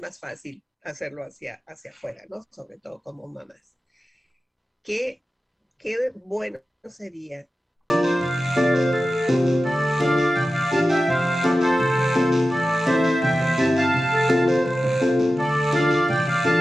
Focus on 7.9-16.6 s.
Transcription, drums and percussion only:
8.03 short guiro medium
8.21 high conga soft
8.21 long guiro medium
8.57 high conga medium
8.57 short guiro medium
8.75 short guiro medium
8.93 high conga soft
8.93 long guiro medium
9.28 high conga medium
9.28 low conga medium
9.28 short guiro medium
9.46 short guiro medium
9.64 high conga soft
9.64 long guiro medium
10.00 high conga medium
10.00 short guiro medium
10.18 short guiro medium
10.36 high conga soft
10.36 low conga medium
10.36 long guiro medium
10.72 high conga medium
10.72 short guiro medium
10.89 short guiro medium
11.07 high conga soft
11.07 low conga medium
11.07 long guiro medium
11.43 high conga medium
11.43 short guiro medium
11.61 short guiro medium
11.78 high conga soft
11.78 low conga medium
11.78 long guiro medium
11.98 high conga medium
12.14 high conga medium
12.14 short guiro medium
12.32 short guiro medium
12.50 high conga soft
12.50 long guiro medium
12.86 high conga medium
12.86 short guiro medium
13.04 short guiro medium
13.22 high conga soft
13.22 low conga medium
13.22 long guiro medium
13.40 high conga medium
13.58 high conga medium
13.58 short guiro medium
13.76 short guiro medium
13.94 high conga soft
13.94 low conga medium
13.94 long guiro medium
14.30 high conga medium
14.30 short guiro medium
14.48 high conga medium
14.48 short guiro medium
14.66 long guiro medium
14.83 low conga loud
15.01 short guiro medium
15.19 low conga medium
15.19 short guiro medium
15.37 high conga soft
15.37 long guiro medium
15.73 high conga medium
15.73 short guiro medium
15.90 high conga medium
15.90 short guiro medium
16.08 high conga soft
16.08 low conga medium
16.08 long guiro medium
16.26 high conga medium
16.44 high conga medium
16.44 short guiro medium

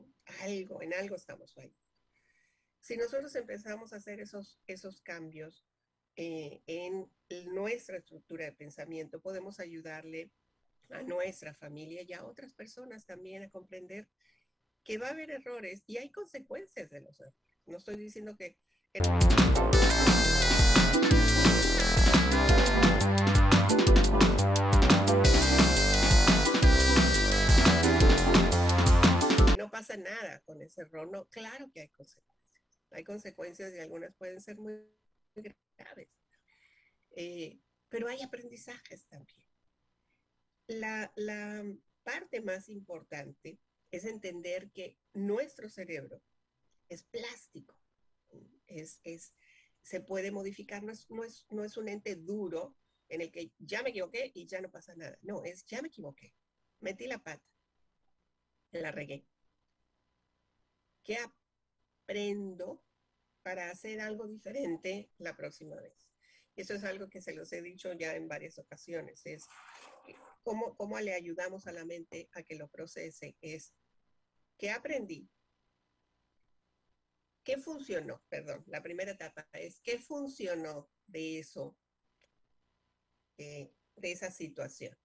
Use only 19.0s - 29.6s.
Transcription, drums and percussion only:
19.04 closed hi-hat medium
19.21 kick loud
19.21 closed hi-hat medium
19.21 shaker medium
19.30 snare soft
19.30 shaker soft
19.38 snare loud
19.38 closed hi-hat medium
19.47 kick medium
19.56 closed hi-hat medium
19.56 shaker medium
19.73 kick loud
19.73 closed hi-hat medium
19.82 snare medium
19.90 closed hi-hat medium
19.90 shaker medium
20.07 snare loud
20.07 closed hi-hat medium
20.25 closed hi-hat medium
20.25 shaker medium
20.42 closed hi-hat medium
20.51 snare soft
20.59 kick loud
20.59 closed hi-hat medium
20.59 shaker medium
20.76 snare loud
20.76 closed hi-hat medium
20.94 closed hi-hat medium
20.94 shaker medium
21.03 snare medium
21.11 kick loud
21.11 closed hi-hat medium
21.28 closed hi-hat medium
21.28 shaker medium
21.45 snare loud
21.45 closed hi-hat medium
21.63 open hi-hat medium
21.63 shaker medium
21.80 closed hi-hat loud
21.97 kick loud
21.97 closed hi-hat medium
21.97 shaker medium
22.06 snare soft
22.14 snare loud
22.14 closed hi-hat medium
22.32 closed hi-hat medium
22.32 shaker medium
22.49 kick loud
22.49 closed hi-hat loud
22.58 snare medium
22.66 closed hi-hat medium
22.66 shaker medium
22.83 snare loud
22.83 closed hi-hat loud
23.01 closed hi-hat medium
23.01 shaker medium
23.18 closed hi-hat loud
23.27 snare soft
23.35 kick loud
23.35 closed hi-hat medium
23.35 shaker medium
23.52 snare loud
23.52 closed hi-hat loud
23.70 closed hi-hat medium
23.70 shaker medium
23.79 snare medium
23.87 kick loud
23.87 closed hi-hat medium
23.96 snare medium
24.04 closed hi-hat medium
24.04 shaker medium
24.21 snare loud
24.21 closed hi-hat loud
24.39 open hi-hat medium
24.39 shaker medium
24.56 closed hi-hat loud
24.73 kick loud
24.73 closed hi-hat medium
24.73 shaker medium
24.82 snare medium
24.90 snare loud
24.90 closed hi-hat loud
25.08 closed hi-hat medium
25.08 shaker medium
25.25 kick loud
25.25 closed hi-hat loud
25.25 crash medium
25.34 snare medium
25.42 closed hi-hat medium
25.42 ride medium
25.42 shaker medium
25.59 snare loud
25.59 closed hi-hat medium
25.77 closed hi-hat medium
25.77 ride medium
25.77 shaker medium
25.94 closed hi-hat loud
26.03 snare soft
26.11 kick loud
26.11 closed hi-hat medium
26.11 ride medium
26.11 shaker medium
26.28 snare loud
26.28 closed hi-hat loud
26.45 closed hi-hat medium
26.45 ride medium
26.45 shaker medium
26.54 snare medium
26.63 kick loud
26.63 closed hi-hat medium
26.80 closed hi-hat medium
26.80 ride medium
26.80 shaker medium
26.97 snare loud
26.97 closed hi-hat loud
27.14 open hi-hat medium
27.14 ride medium
27.14 shaker medium
27.32 closed hi-hat loud
27.49 kick loud
27.49 closed hi-hat medium
27.49 ride medium
27.49 shaker medium
27.58 snare soft
27.66 snare loud
27.66 closed hi-hat loud
27.83 closed hi-hat medium
27.83 ride medium
27.83 shaker medium
28.00 kick loud
28.00 closed hi-hat medium
28.10 snare medium
28.18 closed hi-hat medium
28.18 ride medium
28.18 shaker medium
28.35 snare loud
28.35 closed hi-hat medium
28.52 closed hi-hat medium
28.52 ride medium
28.52 shaker medium
28.69 closed hi-hat medium
28.78 snare soft
28.87 kick loud
28.87 closed hi-hat medium
28.87 ride medium
28.87 shaker medium
29.04 snare loud
29.04 closed hi-hat medium
29.21 closed hi-hat medium
29.21 ride medium
29.21 shaker medium
29.30 snare medium
29.38 kick loud
29.38 closed hi-hat medium
29.47 snare medium

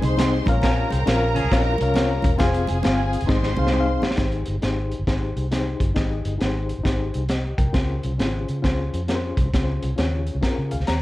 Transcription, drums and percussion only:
0.02 closed hi-hat medium
0.02 muted conga soft
0.02 low conga medium
0.17 snare loud
0.17 closed hi-hat loud
0.17 high conga medium
0.46 kick loud
0.46 closed hi-hat medium
0.46 high conga medium
0.62 kick loud
0.62 snare loud
0.62 closed hi-hat medium
0.62 muted conga soft
0.90 closed hi-hat medium
0.90 muted conga soft
1.07 snare loud
1.07 closed hi-hat medium
1.07 high conga medium
1.36 closed hi-hat medium
1.36 low conga medium
1.51 kick medium
1.51 snare loud
1.51 closed hi-hat medium
1.51 muted conga soft
1.78 closed hi-hat medium
1.78 muted conga medium
1.94 snare loud
1.94 closed hi-hat loud
1.94 high conga medium
2.22 kick loud
2.22 closed hi-hat medium
2.22 high conga medium
2.39 kick loud
2.39 snare loud
2.39 closed hi-hat medium
2.39 muted conga soft
2.54 closed hi-hat medium
2.67 closed hi-hat medium
2.67 muted conga soft
2.83 snare loud
2.83 closed hi-hat medium
2.83 high conga medium
3.13 closed hi-hat medium
3.21 closed hi-hat medium
3.29 kick loud
3.29 snare medium
3.43 snare medium
3.57 muted conga medium
3.57 low conga medium
3.67 snare medium
3.73 high conga medium
4.02 snare loud
4.02 high conga medium
4.11 snare medium
4.17 kick medium
4.17 snare medium
4.17 closed hi-hat medium
4.32 closed hi-hat soft
4.46 closed hi-hat medium
4.62 snare medium
4.62 closed hi-hat medium
4.91 closed hi-hat medium
5.07 kick medium
5.07 snare medium
5.07 closed hi-hat medium
5.37 closed hi-hat medium
5.52 snare medium
5.52 closed hi-hat medium
5.80 kick medium
5.80 closed hi-hat medium
5.96 kick medium
5.96 snare loud
5.96 closed hi-hat medium
6.25 closed hi-hat medium
6.41 snare loud
6.41 closed hi-hat medium
6.69 closed hi-hat medium
6.85 kick medium
6.85 snare medium
6.85 closed hi-hat medium
7.14 closed hi-hat medium
7.29 snare medium
7.29 closed hi-hat medium
7.58 kick medium
7.58 closed hi-hat medium
7.74 kick medium
7.74 snare loud
7.74 closed hi-hat medium
8.03 closed hi-hat medium
8.19 snare loud
8.19 closed hi-hat medium
8.48 closed hi-hat medium
8.64 kick medium
8.64 snare medium
8.64 closed hi-hat medium
8.94 closed hi-hat medium
9.08 snare medium
9.08 closed hi-hat medium
9.37 kick medium
9.37 closed hi-hat medium
9.54 kick medium
9.54 snare loud
9.54 closed hi-hat medium
9.83 closed hi-hat medium
9.98 snare loud
9.98 closed hi-hat medium
10.27 closed hi-hat medium
10.43 kick medium
10.43 snare medium
10.43 closed hi-hat medium
10.71 closed hi-hat medium
10.80 snare soft
10.87 snare medium
10.87 closed hi-hat medium

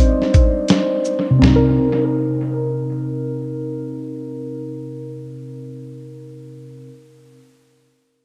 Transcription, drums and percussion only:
0.22 snare soft
0.34 kick medium
0.34 closed hi-hat soft
0.34 shaker soft
0.68 snare medium
0.68 closed hi-hat medium
1.05 shaker soft
1.42 snare loud
1.42 floor tom loud

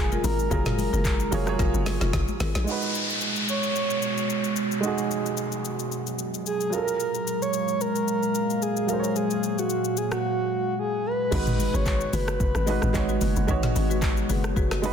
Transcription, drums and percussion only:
0.12 high conga medium
0.12 shaker soft
0.24 open hi-hat medium
0.24 high conga medium
0.24 low conga medium
0.24 shaker medium
0.39 shaker medium
0.51 kick loud
0.51 low conga medium
0.51 shaker medium
0.66 snare medium
0.66 mid tom loud
0.66 shaker medium
0.78 open hi-hat medium
0.78 high conga medium
0.78 shaker medium
0.94 shaker medium
1.05 kick loud
1.05 clap loud
1.05 shaker medium
1.20 shaker medium
1.32 open hi-hat medium
1.32 high conga medium
1.32 low conga medium
1.32 shaker loud
1.47 cross-stick loud
1.47 shaker medium
1.59 kick loud
1.59 snare medium
1.59 shaker medium
1.74 high conga medium
1.74 shaker medium
1.86 snare medium
1.86 open hi-hat soft
1.86 high conga medium
1.86 shaker medium
2.01 snare medium
2.01 shaker medium
2.13 kick medium
2.13 snare loud
2.13 low conga medium
2.13 shaker medium
2.28 high conga medium
2.28 shaker soft
2.40 snare loud
2.40 open hi-hat medium
2.40 high conga medium
2.40 low conga medium
2.40 shaker medium
2.55 snare loud
2.55 shaker medium
2.67 shaker medium
2.82 shaker medium
2.95 shaker medium
3.10 shaker medium
3.21 shaker medium
3.36 shaker soft
3.49 shaker medium
3.63 shaker soft
3.76 shaker medium
3.90 shaker medium
4.02 shaker medium
4.18 shaker soft
4.30 shaker medium
4.44 shaker soft
4.56 shaker medium
4.72 shaker medium
4.83 shaker medium
4.98 shaker medium
5.11 shaker medium
5.26 shaker medium
5.37 shaker medium
5.52 shaker soft
5.65 shaker medium
5.79 shaker soft
5.92 shaker medium
6.07 shaker medium
6.19 shaker medium
6.34 shaker soft
6.46 shaker medium
6.61 shaker soft
6.73 shaker medium
6.88 shaker medium
7.00 shaker medium
7.15 shaker medium
7.27 shaker medium
7.42 shaker medium
7.53 shaker medium
7.68 shaker medium
7.81 shaker medium
7.96 shaker soft
8.08 shaker medium
8.23 shaker medium
8.35 shaker medium
8.50 shaker medium
8.62 shaker medium
8.77 shaker soft
8.89 shaker medium
9.04 shaker medium
9.16 shaker medium
9.31 shaker medium
9.43 shaker medium
9.58 shaker medium
9.70 shaker medium
9.84 shaker soft
9.97 shaker medium
10.12 cross-stick loud
10.12 shaker soft
11.32 kick loud
11.32 crash medium
11.32 low conga medium
11.32 shaker medium
11.47 mid tom medium
11.47 shaker medium
11.59 open hi-hat medium
11.59 high conga medium
11.59 shaker medium
11.75 shaker medium
11.86 kick medium
11.86 clap loud
11.86 shaker medium
12.01 shaker medium
12.13 open hi-hat medium
12.13 high conga medium
12.13 low conga medium
12.13 shaker medium
12.28 cross-stick loud
12.28 shaker medium
12.40 kick loud
12.40 shaker medium
12.55 cross-stick loud
12.55 high conga medium
12.55 shaker medium
12.67 open hi-hat soft
12.67 high conga medium
12.67 shaker medium
12.82 cross-stick loud
12.82 mid tom medium
12.82 shaker medium
12.94 kick medium
12.94 clap medium
12.94 shaker medium
13.09 high conga medium
13.09 shaker soft
13.21 open hi-hat medium
13.21 high conga medium
13.21 low conga medium
13.21 shaker medium
13.36 shaker medium
13.48 kick loud
13.48 low conga medium
13.48 shaker medium
13.63 snare medium
13.63 mid tom medium
13.63 shaker medium
13.75 open hi-hat medium
13.75 high conga medium
13.75 shaker medium
13.91 shaker medium
14.02 kick medium
14.02 clap loud
14.02 shaker medium
14.17 shaker medium
14.30 open hi-hat medium
14.30 high conga medium
14.30 low conga medium
14.30 shaker loud
14.44 cross-stick loud
14.44 shaker medium
14.56 kick loud
14.56 shaker medium
14.71 cross-stick loud
14.71 snare medium
14.71 high conga soft
14.71 shaker medium
14.84 open hi-hat soft
14.84 high conga medium
14.84 shaker medium

